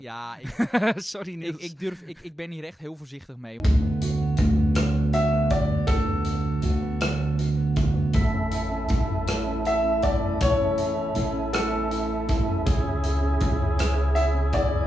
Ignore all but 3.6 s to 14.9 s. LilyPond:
<<
  \new Staff \with { instrumentName = "Grand piano" } { \time 6/8 \key a \major \tempo 4. = 53 r2 e''8 d''8 | a'2 r4 | r2 e''8 d''8 | cis''4. a'4 r8 |
r2 e''8 d''8 | }
  \new Staff \with { instrumentName = "Steel-string acoustic guitar" } { \time 6/8 \key a \major d16 b16 fis'16 b16 fis'16 b16 d16 b16 fis'16 b16 fis'16 b16 | d16 b16 fis'16 b16 fis'16 b16 d16 b16 fis'16 b16 fis'16 b16 | a,16 cis'16 e'16 cis'16 e'16 cis'16 a,16 cis'16 e'16 cis'16 e'16 cis'16 | a,16 cis'16 e'16 cis'16 e'16 cis'16 a,16 cis'16 e'16 cis'16 e'16 cis'16 |
cis16 cis'16 e'16 cis'16 e'16 cis'16 cis16 cis'16 e'16 cis'16 e'16 cis'16 | }
  \new Staff \with { instrumentName = "Tonewheel organ" } { \time 6/8 \key a \major r2. | r2. | <a e'>2.~ | <a e'>2. |
<cis gis'>2. | }
  \new Staff \with { instrumentName = "Upright bass" } { \clef bass \time 6/8 \key a \major d,4 d,2 | d,4 d,2 | a,,4 a,,2 | a,,4 a,,2 |
cis,4 cis,2 | }
  \new DrumStaff \with { instrumentName = "Drums" } \drummode { \time 6/8 <hh bd>8 hh8 <hh bd>8 <hh ss>8 hh8 <hh bd>8 | <hh bd>8 hh8 hh8 <hh ss>8 hh8 <hh bd>8 | <hh bd>8 hh8 <hh bd>8 <hh ss>8 hh8 <hh bd>8 | <hh bd>8 hh8 hh8 <hh ss>8 hh8 <hh bd>8 |
<hh bd>8 hh8 <hh bd>8 <hh ss>8 hh8 <hh bd>8 | }
>>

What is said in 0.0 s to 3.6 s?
ja ik, Sorry ik, Niels. ik, durf, ik, ik ben hier echt heel voorzichtig mee.